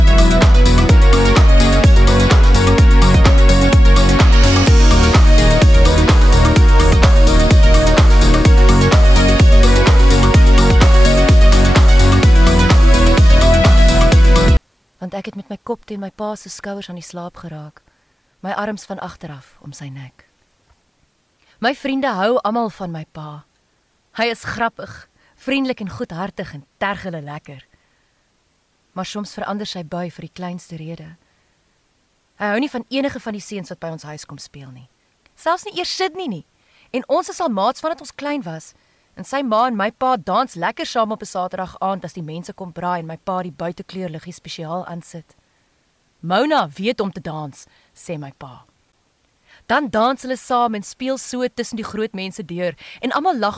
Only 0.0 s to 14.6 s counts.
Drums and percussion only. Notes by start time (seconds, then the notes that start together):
0.07 closed hi-hat, tambourine
0.18 closed hi-hat, open hi-hat, tambourine, high woodblock
0.31 closed hi-hat, tambourine
0.42 kick, snare, clap, closed hi-hat, tambourine
0.54 snare, closed hi-hat, tambourine
0.66 closed hi-hat, open hi-hat, tambourine
0.78 snare, closed hi-hat, tambourine, high woodblock
0.89 kick, closed hi-hat, tambourine
1.02 closed hi-hat, tambourine
1.13 closed hi-hat, open hi-hat, tambourine, high woodblock
1.25 snare, closed hi-hat, tambourine
1.36 kick, snare, clap, closed hi-hat, tambourine
1.49 closed hi-hat
1.60 closed hi-hat, open hi-hat, tambourine
1.73 closed hi-hat, tambourine
1.84 kick, closed hi-hat, open hi-hat, tambourine
1.96 closed hi-hat, tambourine
2.07 closed hi-hat, open hi-hat, tambourine, high woodblock
2.20 closed hi-hat, tambourine
2.31 kick, snare, clap, closed hi-hat, tambourine
2.43 snare, closed hi-hat, tambourine
2.55 closed hi-hat, open hi-hat, tambourine
2.67 closed hi-hat, tambourine, high woodblock
2.78 kick, closed hi-hat, tambourine
2.91 closed hi-hat, tambourine
3.02 closed hi-hat, open hi-hat, tambourine, high woodblock
3.14 kick, closed hi-hat
3.25 kick, snare, clap, closed hi-hat, tambourine
3.38 closed hi-hat, tambourine
3.49 closed hi-hat, open hi-hat, tambourine
3.62 closed hi-hat, tambourine
3.73 kick, closed hi-hat, tambourine
3.85 closed hi-hat, tambourine
3.96 closed hi-hat, open hi-hat, tambourine, high woodblock
4.09 closed hi-hat, tambourine
4.20 kick, snare, clap, closed hi-hat, tambourine
4.32 snare, closed hi-hat, tambourine
4.44 snare, closed hi-hat, open hi-hat, tambourine
4.56 snare, closed hi-hat, tambourine, high woodblock
4.67 kick, closed hi-hat, ride, tambourine, crash
4.80 closed hi-hat, tambourine
4.91 closed hi-hat, open hi-hat, tambourine, high woodblock
5.03 snare, closed hi-hat, tambourine
5.14 kick, snare, clap, closed hi-hat, ride
5.27 closed hi-hat
5.38 closed hi-hat, open hi-hat, tambourine
5.51 closed hi-hat, tambourine
5.62 kick, closed hi-hat, open hi-hat, ride, tambourine
5.74 closed hi-hat, tambourine
5.85 closed hi-hat, open hi-hat, tambourine, high woodblock
5.98 closed hi-hat, tambourine
6.09 kick, snare, clap, closed hi-hat, ride, tambourine
6.21 snare, closed hi-hat, tambourine
6.32 closed hi-hat, open hi-hat, tambourine
6.45 closed hi-hat, tambourine, high woodblock
6.56 kick, closed hi-hat, ride, tambourine
6.69 closed hi-hat, tambourine
6.80 closed hi-hat, open hi-hat, tambourine, high woodblock
6.92 kick, closed hi-hat, tambourine
7.03 kick, snare, clap, closed hi-hat, ride, tambourine
7.16 closed hi-hat, tambourine
7.27 closed hi-hat, open hi-hat, tambourine
7.40 closed hi-hat, tambourine
7.51 kick, closed hi-hat, ride, tambourine
7.63 closed hi-hat, tambourine
7.74 closed hi-hat, open hi-hat, tambourine, high woodblock
7.87 closed hi-hat, tambourine
7.98 kick, snare, clap, closed hi-hat, ride
8.10 snare, closed hi-hat, tambourine
8.21 closed hi-hat, open hi-hat, tambourine
8.34 snare, closed hi-hat, tambourine, high woodblock
8.45 kick, closed hi-hat, ride, tambourine
8.58 closed hi-hat, tambourine
8.69 closed hi-hat, open hi-hat, tambourine, high woodblock
8.81 snare, closed hi-hat, tambourine
8.92 kick, snare, clap, closed hi-hat, ride, tambourine
9.05 closed hi-hat
9.16 closed hi-hat, open hi-hat, tambourine
9.28 closed hi-hat, tambourine
9.40 kick, closed hi-hat, open hi-hat, ride, tambourine
9.52 closed hi-hat, tambourine
9.63 closed hi-hat, open hi-hat, tambourine, high woodblock
9.76 closed hi-hat, tambourine
9.87 kick, snare, clap, closed hi-hat, ride, tambourine
9.99 snare, closed hi-hat, tambourine
10.10 closed hi-hat, open hi-hat, tambourine
10.23 closed hi-hat, tambourine, high woodblock
10.34 kick, closed hi-hat, ride, tambourine
10.47 closed hi-hat, tambourine
10.58 closed hi-hat, open hi-hat, tambourine, high woodblock
10.70 kick, closed hi-hat
10.81 kick, snare, clap, closed hi-hat, ride, tambourine
10.94 closed hi-hat, tambourine
11.05 closed hi-hat, open hi-hat, tambourine
11.18 closed hi-hat, tambourine
11.29 kick, snare, closed hi-hat, ride, tambourine
11.41 closed hi-hat, tambourine
11.52 snare, closed hi-hat, open hi-hat, tambourine, high woodblock
11.65 closed hi-hat, tambourine
11.76 kick, snare, clap, closed hi-hat, ride, tambourine
11.88 snare, closed hi-hat, tambourine
11.99 closed hi-hat, open hi-hat, tambourine
12.12 snare, closed hi-hat, tambourine, high woodblock
12.23 kick, closed hi-hat, ride, tambourine
12.36 closed hi-hat, tambourine
12.47 closed hi-hat, open hi-hat, tambourine, high woodblock
12.59 snare, closed hi-hat, tambourine
12.70 kick, snare, clap, closed hi-hat, ride, tambourine
12.83 closed hi-hat
12.94 closed hi-hat, open hi-hat, tambourine
13.06 closed hi-hat, tambourine
13.17 kick, closed hi-hat, open hi-hat, ride, tambourine
13.30 closed hi-hat, tambourine
13.41 closed hi-hat, open hi-hat, tambourine, high woodblock
13.54 closed hi-hat, tambourine
13.65 kick, snare, clap, closed hi-hat, ride, tambourine
13.77 snare, closed hi-hat, tambourine
13.88 closed hi-hat, open hi-hat, tambourine
14.01 closed hi-hat, tambourine, high woodblock
14.12 kick, closed hi-hat, ride, tambourine
14.24 closed hi-hat, tambourine
14.36 closed hi-hat, open hi-hat, tambourine, high woodblock
14.48 kick, closed hi-hat, tambourine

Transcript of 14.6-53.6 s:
want ek het met my kop teen my pa se skouers aan die slaap geraak, my arms van agteraf om sy nek. My vriende hou almal van my pa. Hy is grappig, vriendelik en goedhartig en terg hulle lekker. Maar soms verander sy bui vir die kleinste rede. Hy hou nie van enige van die seuns wat by ons huis kom speel nie. Selfs nie eers Sydney nie. En ons is al maats vandat ons klein was. En sy ma en my pa dans lekker saam op 'n Saterdag aand as die mense kom braai en my pa die buitekleurliggie spesiaal aansit. Mona weet om te dans, sê my pa. Dan dans hulle saam en speel so tussen die groot mense deur en almal lag